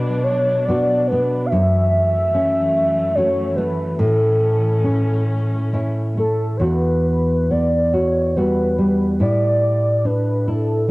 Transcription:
Already playing: B2 F#3 D4 F#4 B4
0.23 C#5
0.65 B3 D5
0.69 D4 F#4
1.07 B4
1.12 B3
1.46 E5 F#5
1.52 F#2 E3 A3
2.35 C#4
3.15 A3 C#4 F#4 C#5
3.56 A3 B4
3.98 A2 C#4 A4
4.84 C#4
5.73 A3 C#4 E4
6.17 A3 A4
6.57 E2 C#5
6.61 F#4 B4
7.50 B3 D5
7.93 F#4 C#5
8.36 G3 B3 F#4 B4
8.78 G3
9.20 A2 E4 D5
10.05 D4 B4
10.48 E4 A4

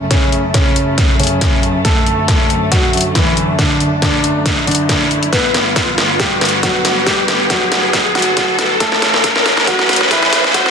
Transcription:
Already playing: F#2 C#3 A3, riser
0.11 C#3 C#4, kick, snare, closed hi-hat
0.32 closed hi-hat
0.54 C#3 C#4, kick, snare, closed hi-hat
0.76 closed hi-hat
0.98 kick, snare, closed hi-hat
1.19 C#3 C#4, closed hi-hat
1.23 closed hi-hat
1.27 closed hi-hat
1.41 kick, snare, closed hi-hat
1.63 closed hi-hat
1.85 D3 A3 A4, kick, snare, closed hi-hat
2.06 closed hi-hat
2.28 kick, snare, closed hi-hat
2.50 closed hi-hat
2.72 F#3 F#4, kick, snare, closed hi-hat
2.93 closed hi-hat
2.97 closed hi-hat
3.01 closed hi-hat
3.15 E3 E4, kick, snare, closed hi-hat
3.37 closed hi-hat
3.59 D3 D4, kick, snare, closed hi-hat
3.80 closed hi-hat
4.02 D3 D4, kick, snare, closed hi-hat
4.24 closed hi-hat
4.46 kick, snare, closed hi-hat
4.67 D3 D4, closed hi-hat
4.71 closed hi-hat
4.75 closed hi-hat
4.89 kick, snare, closed hi-hat
5.11 closed hi-hat
5.23 closed hi-hat
5.32 G2 D3 B3 B4, kick, snare, closed hi-hat
5.54 snare, closed hi-hat
5.76 kick, snare, closed hi-hat
5.98 snare, closed hi-hat
6.19 G3 G4, kick, snare, closed hi-hat
6.41 snare, closed hi-hat
6.45 closed hi-hat
6.49 closed hi-hat
6.63 F#3 F#4, kick, snare, closed hi-hat
6.85 snare, open hi-hat
7.06 G3 G4, kick, snare, closed hi-hat
7.28 snare, closed hi-hat
7.50 F#3 F#4, kick, snare, closed hi-hat
7.72 snare, closed hi-hat
7.93 kick, snare, closed hi-hat
8.15 F#3 F#4, snare, closed hi-hat
8.19 closed hi-hat
8.22 closed hi-hat
8.37 kick, snare, closed hi-hat
8.59 snare, open hi-hat
8.80 A2 E3 A3 C#4 A4, kick, snare, closed hi-hat
8.92 snare
9.02 snare, closed hi-hat
9.14 snare
9.24 kick, snare, closed hi-hat
9.36 snare
9.46 snare, closed hi-hat
9.57 snare
9.67 F#3 F#4, kick, snare, closed hi-hat
9.79 snare
9.89 snare, closed hi-hat
9.93 closed hi-hat
9.96 closed hi-hat
10.01 snare
10.11 E3 E4, kick, snare, closed hi-hat
10.23 snare
10.33 snare, open hi-hat
10.44 snare
10.54 F#3 F#4, kick, snare, closed hi-hat
10.66 snare

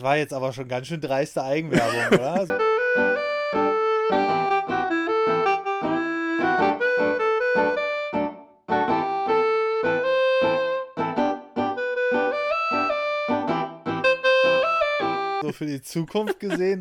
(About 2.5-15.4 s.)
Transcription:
2.59 A4
2.78 B4
2.95 G3 B3 D4 G4
3.16 D5
3.52 G3 D4 G4 A4
4.09 G3 B3 D4 G4
4.28 E3 C4 E4, muted steel-string acoustic guitar stroke
4.50 G4
4.67 E3 C4 E4 F#4 G4
4.90 E4
5.08 A4
5.26 E3 C4 E4 G4
5.46 G4
5.65 G4
5.81 E3 C4 E4 G4
6.39 E3 C4 E4 F#4 G4
6.58 F#3 A3 D4 A4
6.62 G4
6.80 B4
6.97 F#3 A3 D4 A4
7.19 A4
7.40 B4
7.55 F#3 A3 D4 A4
7.76 D5
8.13 F#3 A3 D4 A4
8.68 F#3 A3 D4 F#4 A4
8.88 E3 C4 E4 G4 A4
9.26 E3 C4 E4 A4
9.83 E3 C4 E4 A4 B4
10.04 C5
10.41 E3 C4 E4 A4
10.97 E3 C4 E4 A4
11.16 B3 D4 G4
11.56 B3 D4 G4
11.77 B4
11.96 B4
12.11 B3 D4 G4
12.32 D5
12.51 E5
12.71 B3 D4 G4
12.90 D5
13.28 B3 D4 G4
13.47 E3 C4 E4 G4
13.86 E3 C4 E4 G4
14.04 C5
14.24 C5
14.43 E3 C4 E4 G4
14.63 E5
14.81 D5
15.00 E3 C4 E4 G4

